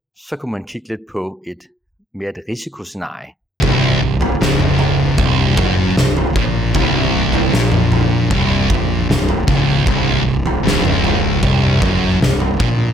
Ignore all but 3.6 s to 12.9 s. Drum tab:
SD |----o-------o---|----o-------o---|----o-------o---|
T2 |-----o--o-o-----|-----o--o-o-----|-----o--o-o-----|
FT |o--o--o---o--o--|o--o--o---o--o--|o--o--o---o--o--|
BD |o-------o-o---o-|o-------o-o---o-|o-------o-o---o-|